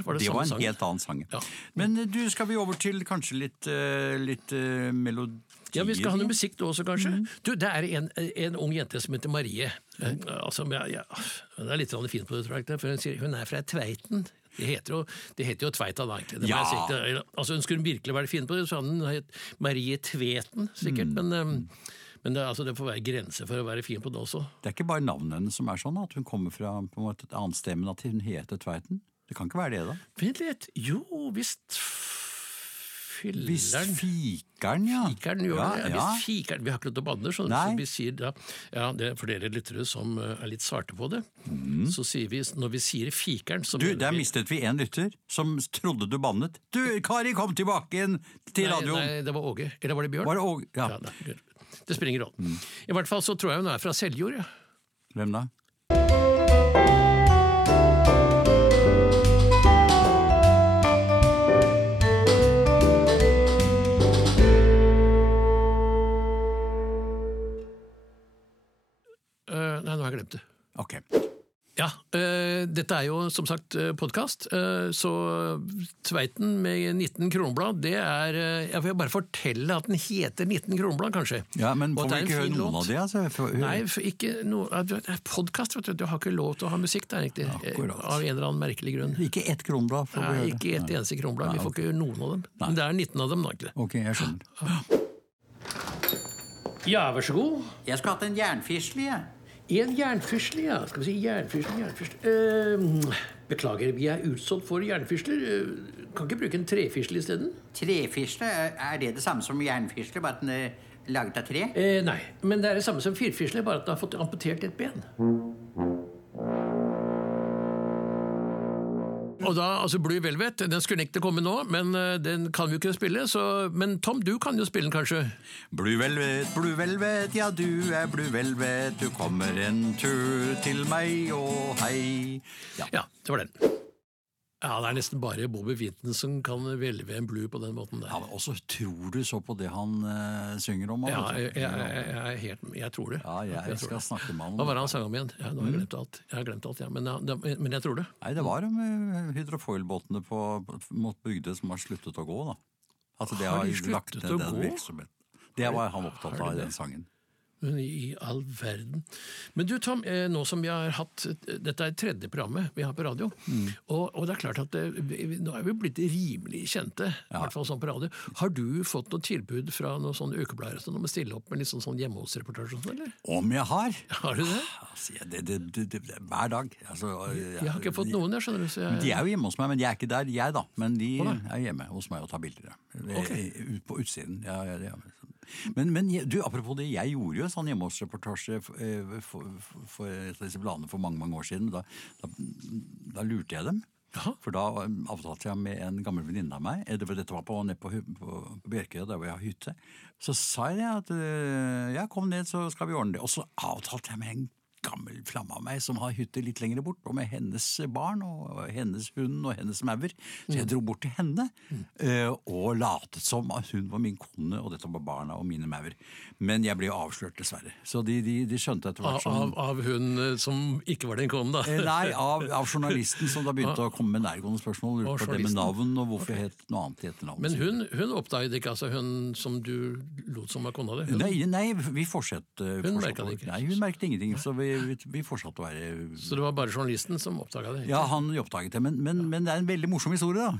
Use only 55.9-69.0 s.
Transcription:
Already playing: D2 E4 E5
55.95 kick, ride
56.08 E2 C4 C5, ride
56.36 E4 E5
56.48 D2 B3 B4, hi-hat pedal, ride
56.75 F#3 B3 E4 G4 A4 C5 G5
56.86 C2, ride
57.26 E2 F#4 F#5, ride
57.65 D2 D3 G3 C4 E4 F#4 A4 E5, hi-hat pedal, ride
58.05 C2 F#3 B3 D4 E4 A4 C5 D5, hi-hat pedal, ride
58.31 ride
58.44 A1 E3 A3 C4 D4 G4 B4 C5, ride
58.70 B3 B4, snare, ride
58.83 F#1 E3 A3 D4 G4 B4
59.11 snare
59.23 G1, hi-hat pedal, ride
59.38 snare
59.50 B4 B5, snare
59.63 D2 E3 A3 D4 G4 B4 G5, ride
59.88 F#4 F#5, snare, ride
60.02 E2 F#3 B3 E4 A4 C5, hi-hat pedal
60.29 E4 E5, kick
60.42 F#2, hi-hat pedal, ride
60.82 G2 D4 D5, ride
61.09 D4 D5
61.21 B2, hi-hat pedal, ride
61.48 G3 C4 F#4 B4 D5
61.61 A2, ride
62.00 G2 A3 A4, ride
62.26 B3 B4, snare, ride
62.39 C2, hi-hat pedal
62.65 D4 D5, kick, ride
62.79 D2 E3 A3 D4 G4 B4, hi-hat pedal, ride
63.06 A3 A4, snare, ride
63.19 B1 B3 B4, ride
63.46 snare
63.59 F#1, hi-hat pedal, ride
63.85 ride
63.97 G1 D3 G3 C4 F#4 A4, snare
64.12 snare
64.25 snare
64.37 A1 A2 A3 C4 G4 A4 B4, kick, crash
64.63 cymbal swell

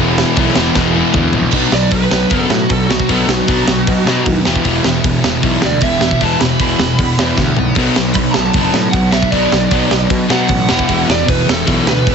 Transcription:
Already playing: E1 E2 E3
0.00 B2 E3 G#3 B3 E4
0.18 E2 B2 E3, snare
0.36 B1 E2 B2 E3, kick, crash
0.55 E1 E2 B2 E3, snare
0.74 E1 E2 B2 E3 G#3 B3 E4, kick, snare
0.95 E2 B2 E3
1.14 D2 E2 B2 E3, kick, mid tom
1.33 A#1 E2 B2 E3, floor tom
1.51 B1 B2 F#3 B3 D4 F#4, kick, crash
1.55 B3
1.72 B1 B2 F#3 D5, snare
1.91 B1 B2 F#3 B4, kick, open hi-hat
2.11 B1 B2 F#3, snare
2.30 F#1 B2 F#3 B3, kick, open hi-hat
2.50 A2 B2 F#3 F#4, snare
2.69 B1 B2 F#3 A4, kick, open hi-hat
2.89 B2 F#3 B3 D4 F#4, snare
3.00 kick
3.07 B1 B2 F#3 B3 D4 F#4 A4, kick, open hi-hat
3.27 B1 B2 F#3 F#4, snare
3.47 B1 B2 F#3 B3, kick, open hi-hat
3.67 B1 B2 F#3, snare
3.87 B2 F#3, kick, open hi-hat
4.05 B2 F#3, snare
4.09 B3
4.26 D#2 B2 F#3, kick, open hi-hat
4.45 E1 E2 B2 E3 B3 E4 G4, snare
4.56 kick
4.64 E1 E2 B2 E3, kick, open hi-hat
4.84 E1 E2 B2, snare
5.04 E1 E2 B2, kick, open hi-hat
5.24 E1 E2 B2, snare
5.42 B1 E2 B2 E3, kick, open hi-hat
5.61 D2 E2 B2 D5, snare
5.81 E1 E2 B2 E3 B3 E4 G4 E5, kick, open hi-hat
6.01 E2 B2 E3 B3 E4 G4, snare
6.11 kick
6.21 E1 E2 B2 E3 A5, kick, open hi-hat
6.41 E1 E2 B2 B5, snare
6.59 E1 E2 B2 E3 B5, kick, open hi-hat
6.79 E1 E2 B2, snare
6.99 E2 B2, kick, open hi-hat
7.18 E2 B2 E3, snare
7.37 D2 E2 B2 E3 B3 E4 G4, kick, snare
7.57 B1 E2 B2, floor tom
7.75 B1 B2 F#3 B3 D4, kick, crash
7.79 B3 F#4
7.96 B1 B2 F#3, snare
8.14 B1 B2 F#3 B5, kick, open hi-hat
8.33 B1 B2 F#3 A5, snare
8.53 F#1 B2 F#3 B3, kick, open hi-hat
8.73 A2 B2 F#3, snare
8.91 B1 B2 F#5, kick, open hi-hat
8.96 F#3
9.11 B2 F#3 B3 D4 F#4 E5, snare
9.22 kick
9.31 B1 B2 F#3 B3 D5, kick, open hi-hat
9.35 D4 F#4
9.52 B1 B2 F#3, snare
9.71 B1 B2 F#3 B3, kick, open hi-hat
9.90 B1 B2 F#3, snare
10.09 B2 F#3, kick, open hi-hat
10.29 B2 F#3 B3 F#5, snare
10.48 A1 B2 F#3, kick, open hi-hat
10.67 E1 E2 B2 E3 B3 E4 G4, snare
10.79 kick
10.88 E1 E2 B2 E3, kick, open hi-hat
11.07 E1 E2 B2 D5, snare
11.25 E1 E2 B2 B4, kick
11.29 open hi-hat
11.46 E1 E2 B2 A4, snare
11.66 B1 E2 B2 E3 A4, kick, open hi-hat
11.86 D2 E2 B2 B4, snare
12.06 E1 E2 B2 E3 B3 E4 G4, kick, open hi-hat

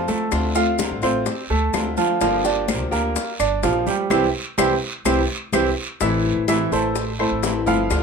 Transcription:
Already playing: F3 A3 C4 F4
0.08 A3 A4, high bongo, high conga, short guiro, maracas
0.31 D2 D3 A3 C4 F4, high bongo, high conga, long guiro, claves, maracas
0.55 A3 C4 F4 F5, high bongo, high conga, maracas
0.79 D3 A3 C4 F4, high bongo, high conga, short guiro, maracas
0.91 A1
1.02 A1 A3 C4 F4 C5, short guiro, claves, maracas
1.26 muted nylon-string guitar stroke, high bongo, high conga, long guiro, maracas
1.50 D2 A3 A4, high bongo, high conga
1.74 D2 D3 A3 C4 F4, high bongo, low bongo, high conga, short guiro, claves, maracas
1.97 F3 F4, high bongo, high conga, short guiro, maracas
2.21 G1 D3 F3 A#3 D4 F4 G4, high bongo, high conga, long guiro, maracas
2.44 F3 A#3 D4 G4 D5, high bongo, high conga, maracas
2.68 F3 A#3 D4 G4, high bongo, high conga, short guiro, claves, maracas
2.80 D2
2.91 D2 F3 A#3 D4 G4 A#4, high bongo, high conga, short guiro, maracas
3.16 muted nylon-string guitar stroke, high bongo, high conga, long guiro, maracas
3.39 G1 D4 D5, high conga, claves, maracas
3.63 A#1 F3 A#3 D4 F4 G4, high bongo, low bongo, high conga, short guiro, maracas
3.87 G3 G4, high bongo, high conga, short guiro, maracas
4.10 C2 E3 G3 C4 E4 G4, low bongo, high conga, long guiro, claves, maracas
4.58 C2 E3 G3 C4 E4 G4, low bongo, high conga, long guiro, claves, maracas
5.05 C2 E3 G3 C4 E4 G4, low bongo, high conga, long guiro, claves, maracas
5.53 C2 E3 G3 C4 E4 G4, low bongo, high conga, long guiro, claves, maracas
6.00 A1 E3 A3 C4 E4 E5, high bongo, high conga, long guiro, maracas
6.25 high bongo, high conga
6.36 A1
6.48 E3 A3 C4 E4 E5, high bongo, high conga, short guiro, claves, maracas
6.72 A1 A3 A4 C5, high bongo, high conga, short guiro, maracas
6.96 muted nylon-string guitar stroke, high bongo, high conga, long guiro, maracas
7.19 A3 C4 E4 A4 C5, high conga, claves
7.31 A1
7.43 E3 A3 C4 E4, high bongo, low bongo, high conga, short guiro, maracas
7.66 G1 F3 A3 C4 E4 F4 F5, high bongo, high conga, short guiro, maracas
7.90 D2 D3 A3 D4 F4, high bongo, high conga, long guiro, claves, maracas

